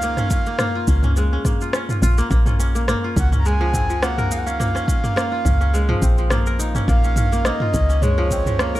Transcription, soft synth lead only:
Already playing: F5
3.19 F#5
3.39 A#5
3.46 G#5
4.03 F#5
4.31 F5
4.38 F#5
4.46 F5
6.88 F5
7.45 D#5
8.02 C#5

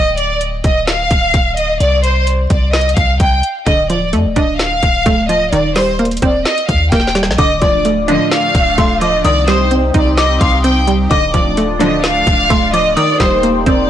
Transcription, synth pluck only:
3.67 D3
3.90 F3
4.13 A3
4.36 D4
5.06 A3
5.29 F3
5.53 D#3
5.76 G3
5.99 A#3
6.22 C4
6.92 A#3
7.15 G3
7.38 D3
7.62 F3
7.85 A3
8.08 D4
8.78 A3
9.02 F3
9.25 D#3
9.48 G3
9.71 C4
9.94 D#4
10.64 C4
10.88 G3
11.11 D3
11.34 F3
11.57 A3
11.81 D4
12.50 A3
12.73 F3
12.97 D#3
13.20 G3
13.43 A#3
13.66 C4

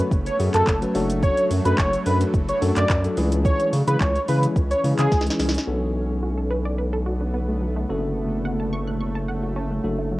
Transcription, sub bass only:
0.11 F#1
0.39 F#2
0.54 F#2
0.67 F#1
0.95 F#1
1.51 F#2
1.65 F#2
1.78 F#1
2.06 F#2
2.34 F#1
2.62 F#2
2.76 F#2
2.90 F#2
3.17 C#2
3.73 C#3
3.88 C#3
4.00 C#2
4.28 C#3
4.56 C#2
4.84 C#3
4.99 C#3
5.12 C#2
5.39 C2
5.67 B1
7.89 F#1
9.84 F#1

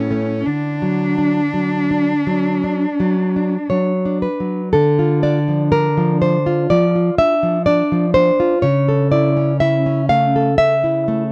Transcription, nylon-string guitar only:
Already playing: A2
0.11 A3 C#4
0.47 D3
0.82 F#3
1.18 D4
1.54 F#3
1.91 D4
2.27 F#3
2.64 D4
3.00 F#3
3.36 D4
3.70 F#3 C#5
4.05 D4
4.22 B4
4.40 F#3
4.73 D3 A4
4.99 F4
5.23 D4 D5
5.48 F3
5.72 D4 A#4
5.97 F3
6.22 D4 C5
6.46 F4
6.70 F3 D5
6.95 F4
7.18 D4 E5
7.43 F3
7.66 D4 D5
7.92 F3
8.14 D4 C5
8.40 F4
8.62 C#3 C#5
8.88 A4
9.12 E4 D5
9.37 C#4
9.60 E4 E5
9.86 C#4
10.09 A3 F5
10.36 A4
10.58 C#3 E5
10.84 E4
11.08 A3

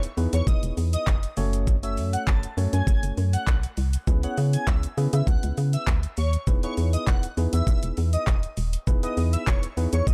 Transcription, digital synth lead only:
0.33 C#5
0.47 D#5
0.93 D#5
1.83 E5
2.13 F#5
2.27 A5
2.73 G#5
2.87 G#5
3.33 F#5
4.23 F#5
4.53 G#5
4.67 E5
5.14 E5
5.28 F#5
5.73 E5
6.18 C#5
6.63 C#5
6.93 D#5
7.07 F#5
7.53 E5
7.67 E5
8.13 D#5
9.03 D#5
9.33 E5
9.47 C#5
9.93 C#5
10.07 D#5

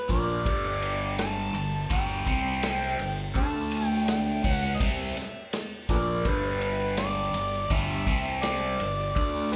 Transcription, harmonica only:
0.11 D5
1.20 A5
1.93 G5
3.38 A5
3.88 G5
4.09 G5
4.51 F#5
4.75 D#5
4.82 E5
5.91 A4 B4 D5
6.26 B4
6.62 B4
6.98 D5
7.71 E5
8.43 D5
9.16 D5
9.52 E4 G4 B4

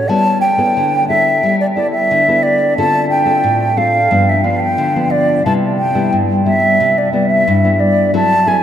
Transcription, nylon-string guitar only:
0.09 G3 B3 E4 A4
0.58 B3 E4 A4
0.77 D3
1.09 B3 E4 A4
1.43 G3
1.76 B3 E4 A4
2.11 D3
2.28 B3 E4 A4
2.78 D3 C4 F4 A4
3.25 C4 F4 A4
3.44 A2
3.77 C4 F4 A4
4.11 G2 F3 B3 D4
4.44 F3 B3 D4
4.78 D3
4.96 F3 B3 D4
5.46 C3 G3 B3 E4
5.94 G3 B3 E4
6.12 G2
6.45 G3 B3 E4
6.80 C3
7.13 G3 B3 E4
7.48 G2
7.64 G3 B3 E4
8.14 F#3 C4 E4 A4
8.46 C4 E4 A4

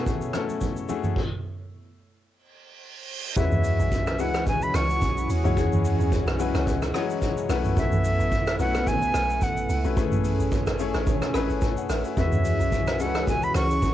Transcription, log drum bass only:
3.37 E2
3.79 B1
4.19 C#2
4.74 C#2
5.02 B1
5.29 E2
5.44 C#2
5.57 E2
5.99 E2
6.27 B1
6.54 C#2
7.49 B1
7.77 B1
8.20 A1
8.59 B1
9.14 B1
9.42 A1
9.69 C#2
9.84 B1
9.97 A1
10.39 A1
10.67 G#1
10.95 A1
11.07 G#1
11.34 A1
11.50 G#1
11.62 G#1
11.90 A1
12.17 E2
12.60 B1
13.00 C#2
13.55 C#2
13.82 B1

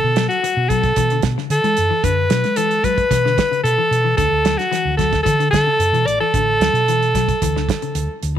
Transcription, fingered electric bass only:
0.04 B2
0.57 B2
0.97 B2
1.24 B2
1.50 D3
1.64 G#3
1.78 F#2
2.04 F#2
2.31 B2
2.45 G#3
3.11 B2
3.64 B2
3.91 B2
4.18 D2
4.31 D2
4.85 D2
5.26 D3
5.53 D3
5.79 F#2
5.93 B2
6.06 A1
6.21 muted fingered electric bass stroke
6.34 A1
6.60 D2
6.73 B2
7.42 D2
7.95 D2
8.23 D2

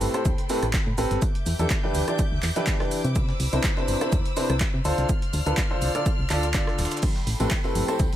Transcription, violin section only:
Already playing: A4 G5 B5 C6
1.22 E5 D6 G6
3.16 C5 B5 E6
4.85 D5 C6 F6
7.03 A4 G5 B5

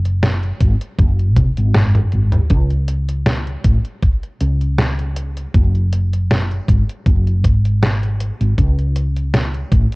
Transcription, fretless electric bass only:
Already playing: F#1
0.61 G#1
0.98 F#1
1.36 C2
1.58 G#1
2.13 G#1
2.51 C#2
3.64 A1
4.40 C#2
5.54 F#1
6.68 G#1
7.06 F#1
7.44 G#1
8.40 G#1
8.58 C#2
9.72 A1

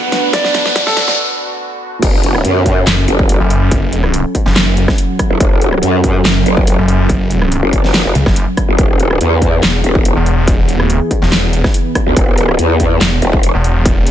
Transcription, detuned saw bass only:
2.87 F#1
3.40 F#1
4.46 F#1
6.25 F#1
6.78 F#1
8.15 C#2
8.26 F#1
9.63 E1
10.16 E1
10.74 D#1
11.22 E1
13.01 E1
13.54 E1

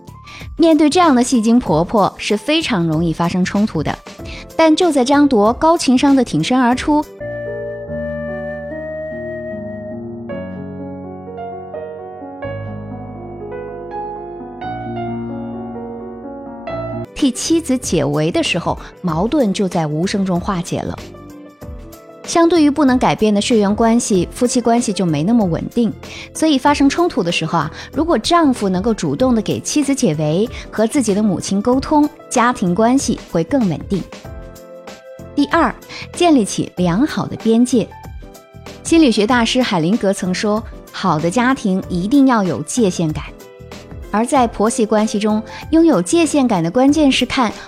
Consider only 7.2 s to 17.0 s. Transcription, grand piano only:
Already playing: A#1
7.46 G#4 A#4
7.88 D#2
8.28 F#4
8.70 D#4
9.11 A#2
9.51 G#2
9.91 A#2
10.29 F#2 C#5
10.56 C#3
10.79 C#4
11.04 F#4
11.27 A#4
11.37 F5
11.52 F#4
11.74 A#4 D#5
11.98 F#4
12.21 C#4
12.42 G#1 C#5
12.67 G#2
12.91 B3
13.15 F4
13.40 G#4
13.51 B4
13.68 F4
13.91 G#4 G#5
14.16 F4
14.40 B3
14.61 A#1 F#5
14.86 A#2
14.96 F5
15.08 A#3
15.29 C#4
15.53 F#4
15.75 A#4
16.00 F#4
16.23 C#4
16.46 A#3
16.67 A#1 E5
16.93 A#2

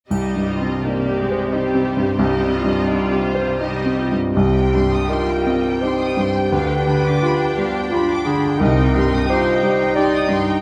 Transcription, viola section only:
0.11 G3 G4
0.48 F4
0.85 A#3 G4
1.20 G#3
1.53 G3 G4
2.20 G3 G4
2.54 F4
3.62 G3 G4
4.36 G3
6.53 D4
8.61 D#4

